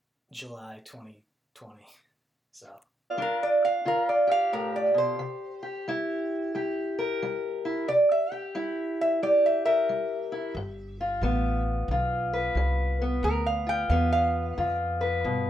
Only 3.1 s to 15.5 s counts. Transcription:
Already playing: steel-string acoustic guitar F4
3.18 steel-string acoustic guitar G3 D4
3.22 resonator guitar played with a steel bar A#4
3.43 resonator guitar played with a steel bar D5
3.65 resonator guitar played with a steel bar F5
3.85 steel-string acoustic guitar D3 F4, resonator guitar played with a steel bar A#4
4.09 resonator guitar played with a steel bar D5
4.27 steel-string acoustic guitar G4
4.31 resonator guitar played with a steel bar F5
4.53 steel-string acoustic guitar A2, resonator guitar played with a steel bar A#4
4.76 resonator guitar played with a steel bar D5
4.94 steel-string acoustic guitar B2, resonator guitar played with a steel bar C5
5.19 steel-string acoustic guitar C3
5.63 steel-string acoustic guitar G4
5.88 steel-string acoustic guitar G3 E4
6.55 steel-string acoustic guitar G3 G4
6.99 steel-string acoustic guitar A#4
7.23 steel-string acoustic guitar G3
7.65 steel-string acoustic guitar E4
7.88 steel-string acoustic guitar C3, resonator guitar played with a steel bar D5
8.11 resonator guitar played with a steel bar E5
8.32 steel-string acoustic guitar G4, resonator guitar played with a steel bar G5
8.55 steel-string acoustic guitar G3 E4
9.01 resonator guitar played with a steel bar E5
9.23 steel-string acoustic guitar G3 G4, resonator guitar played with a steel bar D5
9.46 resonator guitar played with a steel bar E5
9.65 steel-string acoustic guitar A#4, resonator guitar played with a steel bar E5
9.89 steel-string acoustic guitar G3
10.32 steel-string acoustic guitar E4
10.55 upright bass G1, steel-string acoustic guitar G2
11.01 steel-string acoustic guitar F4
11.22 upright bass A1, steel-string acoustic guitar G3 B3
11.88 upright bass B1, steel-string acoustic guitar D3 F4
12.33 steel-string acoustic guitar B4
12.55 upright bass C2, steel-string acoustic guitar G3
13.02 steel-string acoustic guitar B3
13.23 upright bass D2, steel-string acoustic guitar G2, resonator guitar played with a steel bar A#4
13.46 resonator guitar played with a steel bar F5
13.67 steel-string acoustic guitar F4, resonator guitar played with a steel bar G5
13.90 upright bass E2, steel-string acoustic guitar G3 B3, resonator guitar played with a steel bar F5
14.13 resonator guitar played with a steel bar F5
14.58 upright bass F2, steel-string acoustic guitar D3 F4
15.01 steel-string acoustic guitar B4
15.24 upright bass G2, steel-string acoustic guitar B2

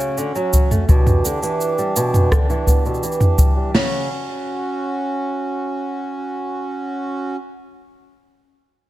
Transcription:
Already playing: nylon-string guitar C#3, harmonium C#4 F#4
0.00 shaker
0.17 nylon-string guitar D3, shaker
0.35 nylon-string guitar F#3, shaker
0.53 kick, shaker
0.71 nylon-string guitar A3, mid tom, shaker
0.88 nylon-string guitar B2, harmonium E3 D4 G4, kick, shaker
1.07 mid tom, shaker
1.25 nylon-string guitar D3, shaker
1.43 nylon-string guitar E3, shaker
1.61 shaker
1.78 nylon-string guitar G3, shaker
1.96 nylon-string guitar B2, shaker
2.14 mid tom, shaker
2.32 nylon-string guitar D3, kick, cross-stick, shaker
2.50 nylon-string guitar E3, shaker
2.67 nylon-string guitar B3, kick, shaker
2.85 nylon-string guitar B2, shaker
2.94 shaker
3.03 nylon-string guitar E3, shaker
3.12 shaker
3.20 mid tom, shaker
3.38 nylon-string guitar G3, kick, shaker
3.57 nylon-string guitar G3
3.75 nylon-string guitar C#3, harmonium C#4 F#4, snare, open hi-hat

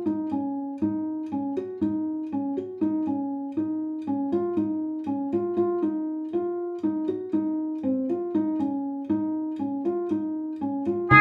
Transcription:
0.06 felt piano D#4
0.31 felt piano C#4
0.82 felt piano D#4
1.32 felt piano C#4
1.57 felt piano F#4
1.81 felt piano D#4
2.32 felt piano C#4
2.57 felt piano F#4
2.81 felt piano D#4
3.07 felt piano C#4
3.57 felt piano D#4
4.07 felt piano C#4
4.32 felt piano F4
4.57 felt piano D#4
5.06 felt piano C#4
5.33 felt piano F4
5.57 felt piano F4
5.82 felt piano D#4
6.33 felt piano F4
6.83 felt piano D#4
7.08 felt piano F#4
7.33 felt piano D#4
7.83 felt piano C4
8.09 felt piano F4
8.34 felt piano D#4
8.59 felt piano C#4
9.10 felt piano D#4
9.59 felt piano C#4
9.85 felt piano F4
10.11 felt piano D#4
10.61 felt piano C#4
10.86 felt piano F4
11.11 felt piano D#4, oboe G#4, frame drum

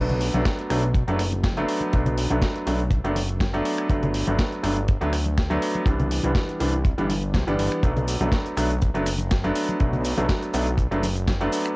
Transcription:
Already playing: analog synth bass B1, grand piano F#3 A3 B3 D4
0.09 closed hi-hat, low conga
0.21 open hi-hat
0.34 analog synth bass B1, grand piano F#3 A3 B3 D4, closed hi-hat, high conga
0.45 kick, snare, closed hi-hat
0.59 closed hi-hat
0.70 analog synth bass B1, grand piano F#3 A3 B3 D4, finger snap, open hi-hat
0.83 closed hi-hat
0.94 kick, closed hi-hat
1.08 analog synth bass F#1, grand piano F#3 A3 B3 D4, closed hi-hat
1.19 finger snap, open hi-hat
1.32 closed hi-hat, high conga
1.44 kick, snare, closed hi-hat
1.57 grand piano F#3 A3 B3 D4, closed hi-hat, high conga
1.68 open hi-hat
1.81 closed hi-hat, high conga
1.93 analog synth bass B1, grand piano F#3 A3 B3 D4, kick, closed hi-hat
2.06 closed hi-hat, low conga
2.18 open hi-hat
2.30 analog synth bass B1, grand piano F#3 A3 B3 D4, high conga
2.42 kick, snare, closed hi-hat
2.56 closed hi-hat
2.66 analog synth bass B1, grand piano F#3 A3 B3 D4, open hi-hat
2.80 closed hi-hat
2.91 kick, closed hi-hat
3.04 analog synth bass F#1, grand piano F#3 A3 B3 D4, closed hi-hat
3.16 open hi-hat, high conga
3.29 closed hi-hat
3.40 kick, snare, closed hi-hat, high conga
3.53 grand piano F#3 A3 B3 D4, closed hi-hat
3.65 open hi-hat
3.78 finger snap, closed hi-hat
3.89 analog synth bass G1, grand piano F#3 A3 B3 D4, kick, closed hi-hat
4.03 closed hi-hat, low conga
4.14 open hi-hat
4.27 analog synth bass G1, grand piano F#3 A3 B3 D4, closed hi-hat, high conga
4.39 kick, snare, closed hi-hat
4.52 closed hi-hat
4.63 analog synth bass G1, grand piano F#3 A3 B3 D4, finger snap, open hi-hat
4.77 closed hi-hat
4.88 kick, closed hi-hat
5.01 analog synth bass D2, grand piano F#3 A3 B3 D4, closed hi-hat
5.13 finger snap, open hi-hat
5.26 closed hi-hat, high conga
5.38 kick, snare, closed hi-hat
5.50 grand piano F#3 A3 B3 D4, closed hi-hat, high conga
5.62 open hi-hat
5.75 closed hi-hat, high conga
5.86 analog synth bass C2, grand piano E3 G3 B3 D4, kick, closed hi-hat
6.00 closed hi-hat, low conga
6.11 open hi-hat
6.23 analog synth bass C2, grand piano E3 G3 B3 D4, closed hi-hat, high conga
6.35 kick, snare, closed hi-hat
6.49 closed hi-hat
6.60 analog synth bass C2, grand piano E3 G3 B3 D4, open hi-hat
6.85 kick, closed hi-hat
6.98 analog synth bass G1, grand piano E3 G3 B3 D4, closed hi-hat
7.10 open hi-hat, high conga
7.23 closed hi-hat
7.34 analog synth bass C2, kick, snare, closed hi-hat, high conga
7.47 analog synth bass G1, grand piano E3 G3 B3 D4, closed hi-hat
7.59 analog synth bass G1, open hi-hat
7.72 finger snap, closed hi-hat
7.83 analog synth bass B1, grand piano F#3 A3 B3 D4, kick, closed hi-hat, cabasa
7.97 closed hi-hat, low conga, cabasa
8.08 open hi-hat, cabasa
8.21 analog synth bass B1, grand piano F#3 A3 B3 D4, closed hi-hat, high conga, cabasa
8.32 kick, snare, closed hi-hat, cabasa
8.46 closed hi-hat, cabasa
8.57 analog synth bass B1, grand piano F#3 A3 B3 D4, finger snap, open hi-hat, cabasa
8.71 closed hi-hat, cabasa
8.82 kick, closed hi-hat, cabasa
8.94 analog synth bass F#1, grand piano F#3 A3 B3 D4, closed hi-hat
9.06 finger snap, open hi-hat, cabasa
9.18 closed hi-hat, high conga, cabasa
9.31 kick, snare, closed hi-hat, cabasa
9.44 grand piano F#3 A3 B3 D4, closed hi-hat, high conga
9.55 open hi-hat, cabasa
9.69 closed hi-hat, high conga, cabasa
9.80 analog synth bass B1, grand piano F#3 A3 B3 D4, kick, closed hi-hat, cabasa
9.93 closed hi-hat, low conga, cabasa
10.05 open hi-hat, cabasa
10.17 analog synth bass B1, grand piano F#3 A3 B3 D4, high conga, cabasa
10.29 kick, snare, closed hi-hat, cabasa
10.42 closed hi-hat, cabasa
10.53 analog synth bass B1, grand piano F#3 A3 B3 D4, open hi-hat, cabasa
10.67 closed hi-hat, cabasa
10.78 kick, closed hi-hat, cabasa
10.91 analog synth bass F#1, grand piano F#3 A3 B3 D4, closed hi-hat
11.03 open hi-hat, high conga, cabasa
11.17 closed hi-hat, cabasa
11.28 kick, snare, closed hi-hat, high conga, cabasa
11.40 grand piano F#3 A3 B3 D4, closed hi-hat
11.52 open hi-hat, cabasa
11.66 finger snap, closed hi-hat, cabasa

